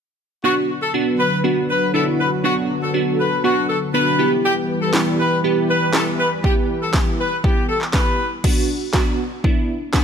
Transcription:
0.44 D3 F#3 B3 D4 F#4 B4
0.81 A4
0.94 B3 D4 F#4
1.19 B4
1.44 B3 D4 F#4
1.69 B4
1.94 B3 D4 E4 A4
2.19 B4
2.44 B3 D4 F#4 A4
2.82 A4
2.94 B3 D4 F#4
3.19 B4
3.44 B3 D4 F#4
3.69 A4
3.94 B3 D4 F#4 B4
4.19 E3 G3 B3 E4 G4 B4
4.44 G4
4.82 A4
4.93 B3 E4 G4, snare, clap
5.19 B4
5.44 B3 E4 G4
5.69 B4
5.93 B3 E4 G4 A4, snare, clap
6.19 B4
6.44 B3 E4 G4, kick
6.82 A4
6.93 B3 E4 G4, kick, snare, clap
7.19 B4
7.44 B3 E4 G4, kick
7.69 A4
7.81 clap
7.93 B3 E4 G4 B4, kick, snare, clap
8.44 B3 D4 F#4, kick, crash
8.93 B3 D4 F#4, kick, snare, clap
9.44 B3 D4 E4, kick
9.93 B3 D4 F#4, kick, snare, clap

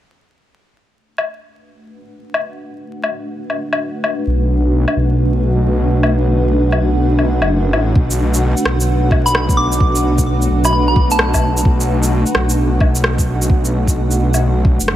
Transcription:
0.57 A3
0.97 D4 B4 F#5
1.18 low woodblock
1.36 F#4
2.34 low woodblock
3.04 low woodblock
3.50 low woodblock
3.73 low woodblock
4.04 low woodblock
4.27 B1
4.88 low woodblock
4.96 B1
6.03 low woodblock
6.72 low woodblock
6.80 B1
7.19 low woodblock
7.41 F#1, low woodblock
7.73 A1, low woodblock
7.95 B1, kick
8.11 shaker
8.34 shaker
8.57 shaker
8.65 B1, cross-stick
8.81 shaker
9.11 kick, low woodblock
9.26 B5, shaker
9.35 cross-stick
9.49 kick, shaker
9.57 D6
9.72 shaker
9.80 kick
9.96 shaker
10.18 kick, shaker
10.42 shaker
10.50 B1
10.65 B5, low woodblock, shaker
10.73 B5
10.88 B5
10.96 kick
11.11 A5, shaker
11.19 cross-stick
11.34 kick, low woodblock, shaker
11.57 shaker
11.65 B1, kick
11.81 shaker
12.03 shaker
12.26 shaker
12.35 B1, cross-stick
12.50 shaker
12.80 kick, low woodblock
12.95 shaker
13.04 cross-stick
13.18 kick, shaker
13.42 shaker
13.50 kick
13.65 shaker
13.87 kick, shaker
14.11 shaker
14.19 B1
14.34 low woodblock, shaker
14.65 kick
14.80 F#1, shaker
14.88 cross-stick

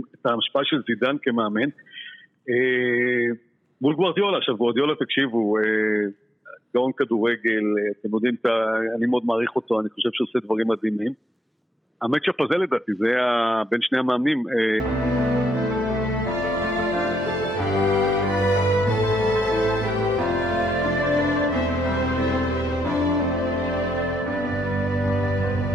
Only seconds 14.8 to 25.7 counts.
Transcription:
Already playing: C2 C3 A3 E4 G4 A4 E5
14.85 C2 B3 B4 C5 D5
15.01 E4 A4
15.18 A3 C5
15.35 A4
15.53 A3 E4 A4 C5
15.71 A4
15.90 G4 C5 E5
16.08 A4
16.23 F1 F2 F4 D5 F5
16.43 A4 D5
16.60 A3 F5
16.78 A4 D5
16.92 D4 C5 F5
17.10 A4 D5
17.23 G4 A4 A5
17.28 F5
17.42 A4 D5
17.55 G1 G2 B3 G4 B4 F5 G5
17.60 G4 D5
17.75 B4
17.91 G3 D5
18.07 B4
18.22 F4 B4 D5 B5
18.40 B4
18.55 A4 D5 E5
18.71 B4
18.87 A1 A2 C4 A4 E5 A5
19.03 C5
19.19 G3 A4
19.35 C5
19.51 E4 A4 C5
19.68 C5
19.84 G4 A4 B4 G5
20.01 C5
20.17 F1 F2 A3 F4 C5 D5 F5
20.35 C5 D5
20.51 A3 C5
20.66 C5 D5
20.83 D4 C5 D5
21.00 C5 D5
21.18 B4 C5
21.33 C5 D5
21.48 E1 E2 C4 C5 E5
21.53 E2
21.68 C5
21.85 G3 C5 E5
22.01 C5
22.17 G3 E4 A4 E5
22.34 C5
22.51 G4 B4 E5
22.68 C5
22.84 F1 F2 A3 D4 F4 C5 D5
23.02 D5
23.19 A3 C4 C5
23.37 D5
23.54 D4 G4 C5
23.72 D5
23.89 A4 C5
24.08 D5
24.25 G1 G2 G3 B3 B4
24.44 G2 D5
24.53 G2
24.61 G2 G3 B4
24.70 G2
24.84 G2 D5
24.95 G2
25.01 G2 D4 B4
25.12 G2
25.20 G2 D5
25.30 G2
25.38 G2 B4
25.44 G2 C5
25.54 G2
25.59 G2 D5

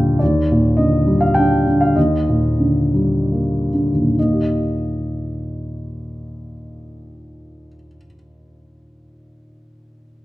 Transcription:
Already playing: D#2 A#2 D3 G3 D#5 F5 G5
0.19 D#2 D5
0.52 A#2
0.77 D3 D#5
1.06 G3
1.21 F5
1.34 G5
1.38 D4
1.67 D3
1.81 F5
1.96 D#2 D#5
2.29 A#2
2.60 D3
2.94 G3
3.31 A#3
3.74 D3
3.92 D#2
4.02 A#2
4.12 D#3
4.19 A#3 D#5
4.32 G4
4.42 D#5

